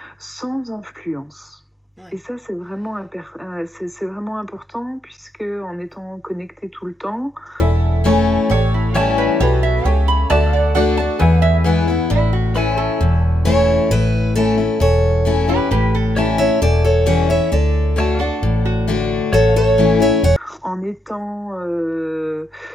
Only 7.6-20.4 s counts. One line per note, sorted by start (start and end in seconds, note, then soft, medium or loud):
7.60 8.37 E1 medium
7.60 8.46 E2 medium
7.60 8.00 E4 medium
7.60 8.01 A4 medium
7.60 8.01 C#5 medium
7.60 8.01 E5 medium
7.60 8.48 A5 medium
8.04 8.48 E3 medium
8.04 8.48 A3 medium
8.04 8.48 C#4 medium
8.04 8.46 E4 medium
8.04 8.49 E4 medium
8.04 8.46 A4 medium
8.04 8.46 C#5 medium
8.50 9.27 A1 medium
8.50 9.36 A2 medium
8.50 8.91 G4 medium
8.50 8.91 A4 medium
8.50 8.72 C#5 medium
8.50 8.92 C#5 medium
8.74 8.96 E4 medium
8.94 9.38 E3 medium
8.94 9.38 G3 medium
8.94 9.38 C#4 medium
8.94 9.39 E4 medium
8.94 9.36 G4 medium
8.94 9.18 G4 medium
8.94 9.36 A4 medium
8.94 10.29 C#5 medium
8.94 9.36 C#5 medium
8.94 10.29 E5 medium
8.94 10.30 A5 medium
9.18 9.40 B4 medium
9.40 9.79 B1 medium
9.40 9.83 B2 loud
9.40 9.81 G4 medium
9.40 9.81 A4 medium
9.40 9.82 B4 medium
9.40 9.62 C#5 medium
9.63 9.86 E5 medium
9.84 10.23 C#2 medium
9.84 10.28 C#3 medium
9.84 10.26 G4 medium
9.84 10.26 A4 medium
9.84 10.26 C#5 medium
9.84 10.08 G5 medium
10.08 10.29 B5 loud
10.30 11.07 D2 medium
10.30 10.74 D3 medium
10.30 10.71 F#4 medium
10.30 10.71 A4 medium
10.30 11.20 D5 medium
10.30 10.71 D5 medium
10.30 10.56 E5 medium
10.30 10.52 A5 loud
10.30 11.21 A5 medium
10.53 10.75 D5 medium
10.53 11.20 F#5 medium
10.75 10.97 D3 medium
10.75 10.97 A3 medium
10.75 10.97 D4 medium
10.75 11.16 F#4 medium
10.75 10.96 F#4 medium
10.75 11.16 A4 medium
10.75 11.16 D5 medium
10.75 10.97 F#5 loud
10.97 11.20 D4 medium
10.97 11.19 F#4 medium
10.97 11.19 A5 loud
11.19 12.06 E2 medium
11.19 11.98 E2 medium
11.19 11.60 G#4 medium
11.19 11.61 B4 medium
11.19 12.10 B4 medium
11.19 11.61 E5 medium
11.19 11.47 F#5 medium
11.19 11.42 G#5 medium
11.19 12.11 G#5 medium
11.42 11.56 E5 loud
11.47 12.10 E5 medium
11.64 11.87 E3 medium
11.64 11.87 G#3 medium
11.64 11.88 B3 medium
11.64 11.87 E4 medium
11.64 12.06 G#4 medium
11.64 12.06 B4 medium
11.64 12.06 F#5 medium
11.88 12.11 B3 medium
11.88 12.10 E4 medium
12.10 12.88 A1 medium
12.10 12.96 A2 medium
12.10 12.32 E4 medium
12.33 12.55 F#4 medium
12.55 12.98 E3 medium
12.55 12.98 A3 medium
12.55 12.99 C#4 medium
12.55 12.99 E4 medium
12.55 12.76 A4 medium
12.55 12.81 B4 medium
12.55 15.69 E5 medium
12.55 12.78 G#5 medium
12.77 13.22 A4 medium
12.77 15.68 C#5 medium
12.77 15.69 A5 medium
13.01 13.78 E1 medium
13.01 13.86 E2 medium
13.45 13.88 E3 medium
13.45 13.89 A3 medium
13.45 13.89 C#4 medium
13.45 13.89 E4 medium
13.45 13.88 A4 medium
13.45 13.88 C#5 medium
13.90 14.68 A1 medium
13.90 14.77 A2 medium
13.90 14.33 E4 medium
13.90 14.35 B4 loud
14.35 14.58 E3 medium
14.35 14.58 A3 medium
14.35 14.58 C#4 medium
14.35 14.78 E4 medium
14.35 14.56 E4 medium
14.35 14.78 A4 medium
14.58 14.81 C#4 soft
14.58 14.80 E4 medium
14.80 15.58 E1 medium
14.80 15.66 E2 medium
14.80 15.45 A4 medium
14.80 15.45 C#5 medium
15.25 15.47 E3 medium
15.25 15.48 A3 medium
15.25 15.48 C#4 medium
15.25 15.46 E4 medium
15.48 15.71 C#4 soft
15.48 15.70 E4 medium
15.48 15.70 G4 medium
15.48 15.70 B4 medium
15.71 16.48 A1 medium
15.71 16.57 A2 medium
15.71 15.92 G4 medium
15.71 15.93 B4 medium
15.95 16.27 A4 loud
16.16 16.38 E3 medium
16.16 16.38 G3 medium
16.16 16.39 C#4 medium
16.16 16.38 E4 medium
16.16 17.51 C#5 medium
16.16 17.51 E5 medium
16.16 17.52 A5 medium
16.38 16.62 C#4 medium
16.38 16.61 E4 medium
16.38 16.60 C#5 medium
16.38 16.62 E5 medium
16.62 17.39 E1 medium
16.62 17.48 E2 medium
16.62 16.83 A4 medium
16.62 16.83 D5 medium
16.84 17.05 A4 medium
16.84 17.05 C#5 medium
17.06 17.28 E3 medium
17.06 17.28 G3 medium
17.06 17.29 C#4 medium
17.06 17.28 E4 medium
17.06 17.28 C#5 medium
17.06 17.30 F#5 medium
17.29 17.52 C#4 soft
17.29 17.51 E4 medium
17.29 17.51 C#5 medium
17.29 17.52 E5 medium
17.52 18.29 D2 medium
17.52 17.95 D3 medium
17.52 18.16 A4 medium
17.52 18.16 D5 medium
17.96 18.18 D3 medium
17.96 18.19 A3 medium
17.96 18.19 D4 medium
17.96 18.18 F#4 medium
17.96 18.18 C#5 medium
17.96 18.24 E5 medium
18.00 19.33 A5 medium
18.18 18.42 D4 medium
18.18 18.41 F#4 medium
18.18 18.63 A4 medium
18.18 19.32 D5 medium
18.24 19.32 F#5 medium
18.43 19.20 A1 medium
18.43 19.28 A2 medium
18.65 19.09 F#4 medium
18.88 19.30 D3 medium
18.88 19.31 A3 medium
18.88 19.31 D4 medium
18.88 19.31 F#4 medium
19.33 20.10 A1 medium
19.33 20.19 A2 medium
19.33 19.54 A4 medium
19.33 20.36 C#5 medium
19.33 19.55 C#5 medium
19.33 19.58 F#5 medium
19.33 20.36 A5 medium
19.56 19.98 A4 medium
19.56 20.01 C#5 medium
19.56 20.36 E5 medium
19.78 20.00 E3 medium
19.78 20.00 A3 medium
19.78 20.00 C#4 medium
19.78 19.99 E4 medium
20.00 20.23 C#4 soft
20.00 20.22 E4 medium
20.00 20.22 C#5 medium
20.00 20.24 E5 loud
20.23 20.36 E1 medium
20.23 20.36 E2 medium
20.23 20.36 C#5 medium
20.23 20.36 F#5 loud